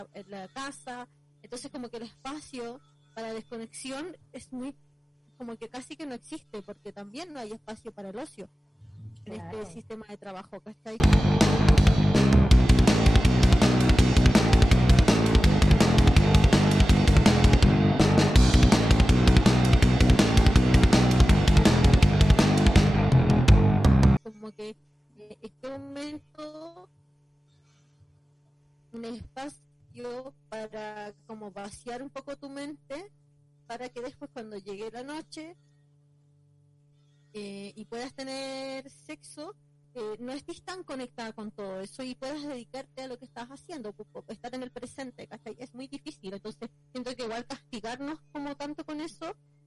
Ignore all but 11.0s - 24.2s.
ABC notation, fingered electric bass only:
X:1
M:4/4
L:1/8
Q:1/4=164
K:Ador
V:1 name="Fingered electric bass" clef=bass
G,,, G,,, G,,, G,,, G,,, G,,, C,,2 | B,,, B,,, A,,,2 B,,,2 B,,,2 | B,,, B,,, A,,,2 B,,,2 A,,,2 | G,,, G,,, E,,,2 G,,,2 G,,,2 |
G,,, G,,, E,,,2 G,,,2 G,,,2 | B,,, B,,, A,,,2 B,,,2 B,,,2 | B,,, B,,, A,,,2 B,,,2 B,,,2 | G,,, G,,, E,,,2 G,,,2 G,,,2 |
G,,, G,,, E,,,2 G,,,2 C,,2 |]